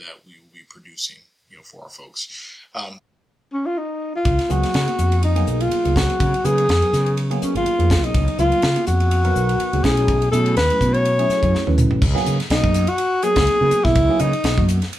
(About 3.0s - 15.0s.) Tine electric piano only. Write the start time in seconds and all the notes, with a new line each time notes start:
4.49 F#3 A#3 B3 D#4 G#4
4.74 D#4 G#4
4.86 A#3 B3 D#4 F#4 G#4
5.35 F#3 A#3 B3 D#4 G#4
5.84 F#3 A#3 B3 D#4 G#4
6.44 F#3 A#3 B3 D#4 B4
6.68 D#4 G#4
6.82 F#3 B3 D#4 A#4 B4
7.30 F#3 A#3 B3 D#4 G#4
7.78 F#3 A#3 B3 D#4 G#4
8.38 F#3 A#3 B3 D#4 F4
8.63 D#4 G#4
8.75 A#3 B3 D#4 F#4 G#4
9.24 F#3 B3 D#4 A#4 B4
9.73 F#3 A#3 B3 D#4 G#4
9.84 F#3 A3 C#4 E4 G#4
10.32 F#3 A3 C#4 E4 G#4
10.57 E4 F#4
10.71 F#3 A3 C#4 E4 G#4
11.18 F#3 A3 C#4 E4 G#4
11.66 F#3 A3 C#4 E4 B4
12.15 F#3 A#3 B3 D#4 G#4
12.39 D#4 G#4
12.63 F#3 A#3 B3 D#4 G#4
13.23 F#3 A#3 B3 D#4 G#4
13.61 F#3 A#3 B3 D#4 G#4
14.09 F#3 A#3 B3 D#4 G#4
14.34 D#4
14.57 F#3 A#3 B3 D#4 F#4
14.82 D#4 G#4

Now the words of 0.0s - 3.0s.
that we will be producing you know for our folks. Um,